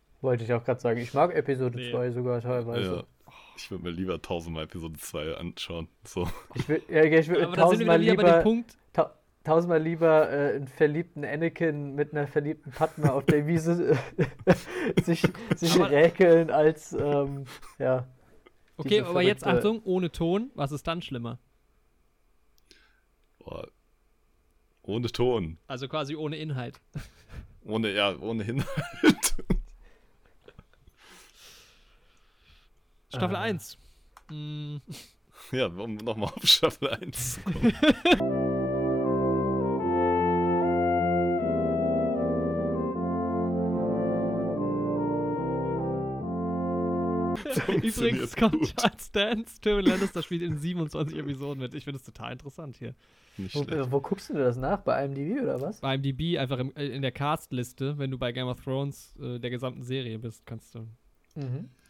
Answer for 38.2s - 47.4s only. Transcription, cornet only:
Already playing: E5
38.29 D5
39.04 C5
39.61 A#4
39.79 A4
40.63 F5
41.38 E5
42.15 D5
42.74 C5
42.94 F4
43.77 D5
44.57 C5
44.96 A#4
45.79 G4
46.22 F4

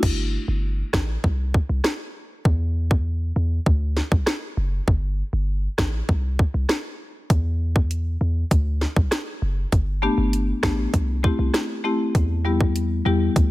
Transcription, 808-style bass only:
0.03 G1
0.48 G1
0.94 A1
1.24 C2
1.69 C2
2.45 E2
3.36 E2
3.66 D2
4.12 C2
4.57 F#1
4.88 G1
5.33 G1
5.78 A1
6.09 C2
6.54 C2
7.30 E2
8.21 E2
8.51 D2
8.96 C2
9.42 F#1
9.72 G1
10.18 G1
10.63 A1
10.94 C2
11.39 C2
12.15 E2
13.06 E2
13.36 D2

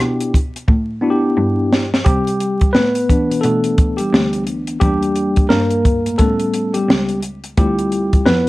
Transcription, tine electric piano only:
Already playing: B3 D4 E4 G4
1.01 B3 D4 E4 F#4
1.10 G4
2.05 G3 G4
2.73 B3 B4
3.09 E3 B3 D4
3.41 A3 A4
3.97 G3 G4
4.80 G3 A#3 D4 G4
5.49 A#3 A#4
6.18 G3 A3 B3 C#4 A4
6.74 G3 G4
7.57 G3 C4 E4 F4 G4
8.26 B3 B4

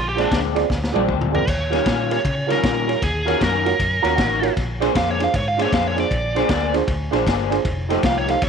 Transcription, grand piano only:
0.15 F4 G#4 C5 D5
0.55 F4 G#4 C5 D5
0.92 F4 G#4 C5 D5
1.31 F4 G#4 C5 D5
1.70 F4 G4 A#4 C#5
2.10 F4 G4 A#4 C#5
2.47 F4 G4 A#4 C#5
2.87 F4 G4 A#4 C#5
3.25 F4 F#4 A#4 C#5
3.65 F4 F#4 A#4 C#5
4.02 F4 F#4 A#4 C#5 A#5
4.16 F#5
4.42 F4 F#4 A#4 C#5
4.80 D4 F4 G#4 C5
5.19 D4 F4 G#4 C5
5.57 D4 F4 G#4 C5
5.95 D4 F4 G#4 C5
6.35 D4 F4 G#4 C5
6.72 D4 F4 G#4 C5
7.11 D4 F4 G#4 C5
7.50 D4 F4 G#4 C5
7.89 D#4 G4 A4 C5
8.27 D#4 G4 A4 C5

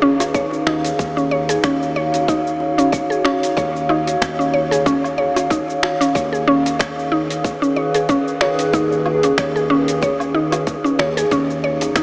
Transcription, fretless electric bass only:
Already playing: D#2
0.67 D#2
0.99 D#2
1.64 D#2
3.57 D#2
4.21 D#2
6.15 D#2
8.73 D#2
9.38 D#2
10.99 D#2
11.31 D#2
11.96 D#2

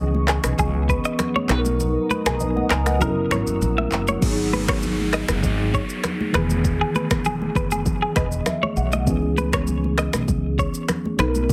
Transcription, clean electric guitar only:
0.29 G#4
0.59 G#4
0.90 B4
1.05 D#5
1.36 C#5
1.50 B4
2.11 B4
2.27 G#4
2.72 A#4
3.02 A#4
3.32 C#5
3.78 E5
4.09 C#5
4.53 B4
4.69 C#5
5.14 D#5
5.75 C#5
6.35 B4
6.81 G#4
6.96 B4
7.26 G#4
7.56 B4
7.72 G#4
8.02 G#4
8.17 B4
8.63 C#5
8.93 D#5
9.38 B4
9.54 C#5
9.99 D#5
10.59 C#5
11.20 B4

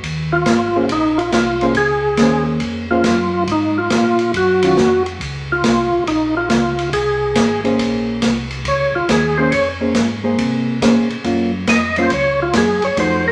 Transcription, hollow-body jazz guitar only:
0.76 A#3 C#4 G#4 C5
1.62 A#3 C#4 G#4 C5
2.20 A#3 C#4 G#4 C5
2.91 A#3 C#4 G#4 C5
4.63 D#3 F#3 C#4 F4
7.64 A#3 C#4 G#4 C5
9.38 A#3 C#4 G#4 C5
9.81 A#3 C#4 G#4 C5
10.24 A#3 G#4 C5
10.81 A#3 C#4 G#4 C5
11.24 F#3 A#3 C#4 F4
11.97 F#3 A#3 C#4 F4
12.97 F3 A3 D#4 F#4

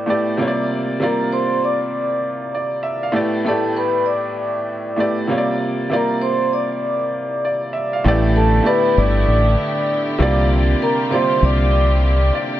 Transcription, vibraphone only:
Already playing: D5 D6
1.02 A#4 A#5
1.32 C5 C6
1.64 D5 D6
3.46 A4 A5
3.77 B4 B5
4.06 D5 D6
5.95 A#4 A#5
6.22 C5 C6
6.53 D5 D6
8.36 A4 A5
8.66 B4 B5
8.97 D5 D6
10.82 A#4 A#5
11.12 C5 C6
11.45 D5 D6

